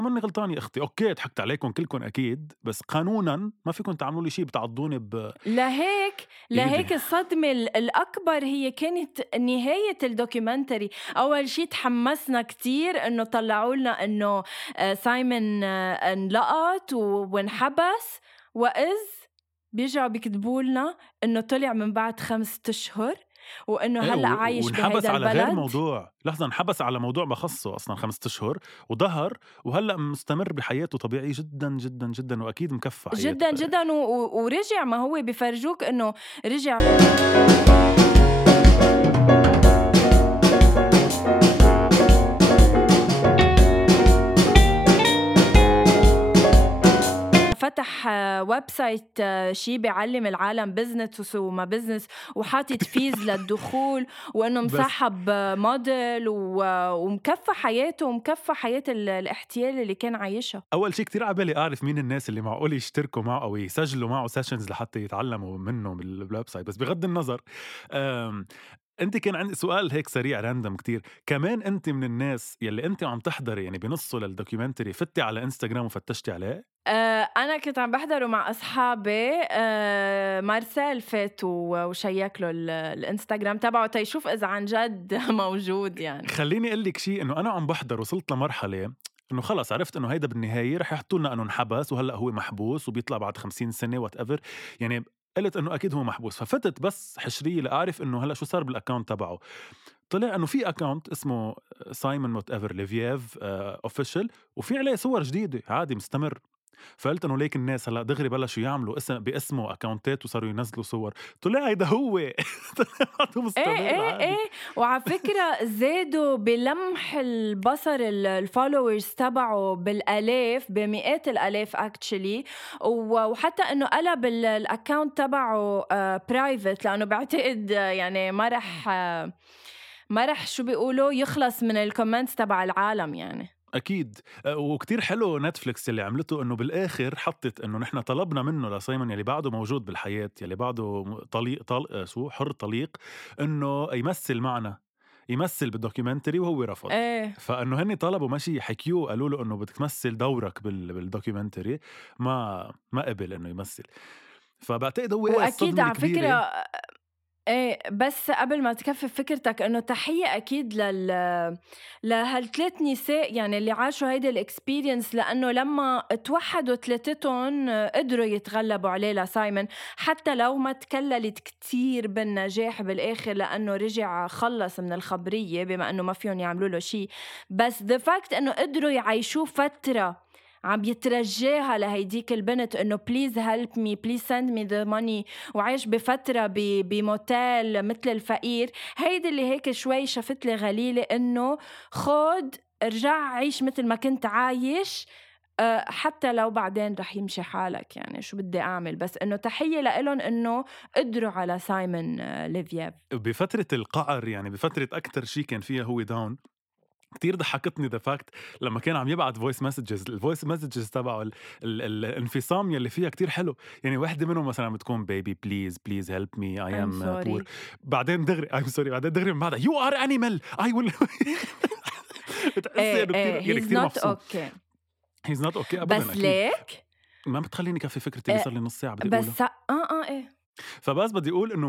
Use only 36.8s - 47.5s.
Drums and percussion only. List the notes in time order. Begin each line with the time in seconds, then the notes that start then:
36.99 snare, ride
37.17 ride
37.48 snare, ride
37.67 kick, ride
37.97 snare, ride
38.15 kick, ride
38.46 snare, ride
38.65 kick, snare
38.80 snare
39.04 high tom
39.14 mid tom
39.44 floor tom
39.53 floor tom
39.63 kick, closed hi-hat
39.94 snare, closed hi-hat
40.12 kick, closed hi-hat
40.42 snare, closed hi-hat
40.61 kick, closed hi-hat
40.92 snare, closed hi-hat
41.10 closed hi-hat
41.41 snare, closed hi-hat
41.60 kick, closed hi-hat
41.91 snare, closed hi-hat
42.09 kick, closed hi-hat
42.40 snare, closed hi-hat
42.58 kick, closed hi-hat
42.88 snare, closed hi-hat
43.08 snare
43.24 mid tom
43.41 floor tom
43.57 kick, closed hi-hat
43.88 snare, closed hi-hat
44.06 kick, closed hi-hat
44.36 snare, closed hi-hat
44.56 kick, closed hi-hat
44.86 snare, closed hi-hat
45.05 closed hi-hat
45.36 snare, closed hi-hat
45.55 kick, closed hi-hat
45.86 snare, closed hi-hat
46.03 kick, closed hi-hat
46.34 snare, closed hi-hat
46.53 kick, closed hi-hat
46.83 snare, closed hi-hat
47.02 closed hi-hat
47.33 snare, closed hi-hat